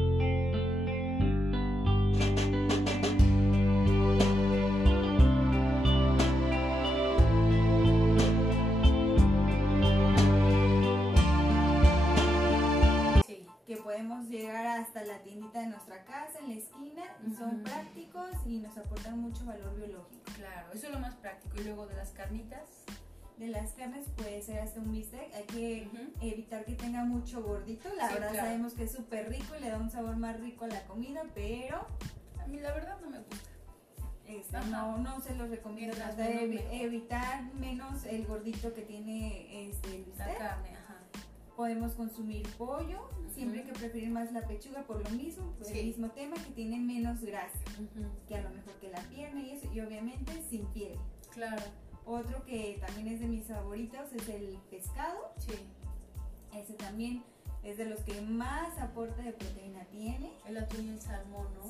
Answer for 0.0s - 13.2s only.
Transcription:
Already playing: F1 F2 A3 A4
0.20 C4
0.54 A3
0.87 C4
1.20 G1 G2
1.53 B3
1.87 G1 G4
2.20 D4, snare
2.36 snare
2.53 B3
2.69 snare
2.86 D4, snare
3.03 snare
3.18 G1 G2 G3 D4 B4, kick, crash
3.53 D4, closed hi-hat
3.86 G1 G4, closed hi-hat
4.19 G3, snare, closed hi-hat
4.52 D4, closed hi-hat
4.85 F4, kick, closed hi-hat
5.04 G4
5.18 C2 C4 E4, kick, closed hi-hat
5.52 G4, closed hi-hat
5.85 C2 D5, closed hi-hat
6.18 E4, snare, closed hi-hat
6.52 G4, closed hi-hat
6.85 D5, closed hi-hat
7.17 A1 A2 E3 A3 E4, kick, closed hi-hat
7.51 E3 E4, closed hi-hat
7.84 A1 E4 A4, closed hi-hat
8.17 A3 C4, snare, closed hi-hat
8.50 E3 E4, closed hi-hat
8.83 C4 A4, kick, closed hi-hat
9.16 G1 G2 G3 D4, kick, closed hi-hat
9.48 G3 D4, closed hi-hat
9.82 G1 D4 G4, closed hi-hat
10.15 G1 G2 G3 B4, snare, closed hi-hat
10.48 G3 D4, closed hi-hat
10.83 B3 G4, closed hi-hat
11.14 D2 D3 F3 F4 D5 A5, kick, crash
11.50 A3, ride
11.83 D2 F3 D4, kick, ride
12.16 A3 F4, snare, ride
12.49 A3 D4, ride
12.82 A3 F4, kick, ride
13.15 G1 G3 A3 G4, kick, ride

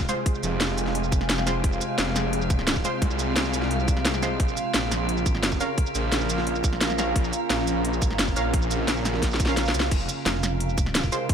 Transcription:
Already playing: C3 G#3 C4 F4 G#4 F5
0.00 kick, shaker
0.09 G#3 F4 C5, closed hi-hat, shaker
0.26 kick, closed hi-hat
0.35 shaker
0.43 F1, closed hi-hat, shaker
0.60 snare, closed hi-hat
0.69 shaker
0.78 closed hi-hat, shaker
0.86 snare
0.95 closed hi-hat
1.04 shaker
1.12 kick, closed hi-hat, shaker
1.21 snare
1.30 snare, closed hi-hat
1.38 snare, shaker
1.47 G#3 F4 C5, snare, closed hi-hat, shaker
1.64 F1, kick, closed hi-hat
1.73 shaker
1.81 closed hi-hat, shaker
1.98 F1, snare, closed hi-hat
2.16 snare, closed hi-hat, shaker
2.33 closed hi-hat
2.42 shaker
2.50 kick, closed hi-hat, shaker
2.59 snare
2.67 snare, closed hi-hat
2.76 kick, shaker
2.85 G#3 F4 C5, closed hi-hat, shaker
3.02 C2, kick, closed hi-hat
3.11 shaker
3.19 closed hi-hat, shaker
3.36 snare, closed hi-hat
3.45 shaker
3.54 closed hi-hat, shaker
3.62 snare
3.71 closed hi-hat
3.79 shaker
3.88 kick, closed hi-hat, shaker
3.97 snare
4.05 snare, closed hi-hat
4.14 snare, shaker
4.23 G#3 F4 C5, snare, closed hi-hat, shaker
4.40 A#1 C#3 A#3 C#4, kick, closed hi-hat
4.48 shaker
4.55 A#4, closed hi-hat, shaker
4.74 A#1, snare, closed hi-hat
4.92 snare, closed hi-hat, shaker
5.09 closed hi-hat
5.17 shaker
5.26 kick, closed hi-hat, shaker
5.35 snare
5.43 snare, closed hi-hat
5.52 kick, shaker
5.60 C#4 A#4 F5, closed hi-hat, shaker
5.78 kick, closed hi-hat
5.86 shaker
5.95 A#1, closed hi-hat, shaker
6.12 snare, closed hi-hat
6.21 shaker
6.29 closed hi-hat, shaker
6.38 snare
6.47 closed hi-hat
6.55 shaker
6.64 kick, closed hi-hat, shaker
6.73 snare
6.81 snare, closed hi-hat
6.90 snare, shaker
6.98 C#4 A#4 F5, snare, closed hi-hat, shaker
7.16 A#1, kick, closed hi-hat
7.24 shaker
7.33 closed hi-hat, shaker
7.50 A#1, snare, closed hi-hat
7.67 closed hi-hat, shaker
7.85 closed hi-hat
7.93 shaker
8.02 kick, closed hi-hat, shaker
8.10 snare
8.19 snare, closed hi-hat
8.28 kick, shaker
8.36 A#1 C#4 A#4 F5, closed hi-hat, shaker
8.54 kick, closed hi-hat
8.62 shaker
8.71 closed hi-hat, shaker
8.88 A#1, snare, closed hi-hat
8.97 shaker
9.05 snare, closed hi-hat, shaker
9.14 snare
9.23 kick, snare, closed hi-hat, swell
9.31 snare, shaker
9.40 kick, closed hi-hat, shaker
9.46 C#4 A#4 F5, snare
9.57 snare, closed hi-hat
9.66 snare, shaker
9.74 C2, closed hi-hat, shaker
9.80 snare
9.91 F1 C3 G#3 C4 F4, kick, closed hi-hat, crash
10.00 shaker
10.09 closed hi-hat, shaker
10.14 G#4
10.26 F1, snare, closed hi-hat
10.43 snare, closed hi-hat, shaker
10.60 closed hi-hat
10.69 shaker
10.78 kick, closed hi-hat, shaker
10.86 snare
10.95 snare, closed hi-hat
11.04 kick, shaker
11.12 G#3 F4 C5, closed hi-hat, shaker
11.29 kick, closed hi-hat

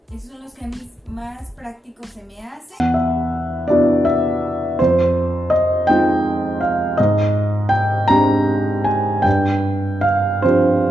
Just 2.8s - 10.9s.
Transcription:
Already playing: E2 F#5
2.94 E5
3.68 B3 D4 E4 F#4 D5
4.05 E5
4.79 F2 C5
5.50 D#5
5.87 G#3 C4 D#4 F4 G5
6.61 F5
6.97 G#2 D#5
7.69 G5
8.08 G#3 C4 D4 G4 A#5
8.84 G#5
9.22 G2 G5
10.01 F5
10.42 F3 C4 D4 G4 C5

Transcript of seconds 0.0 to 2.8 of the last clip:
Esos son los mí más prácticos se me hacen.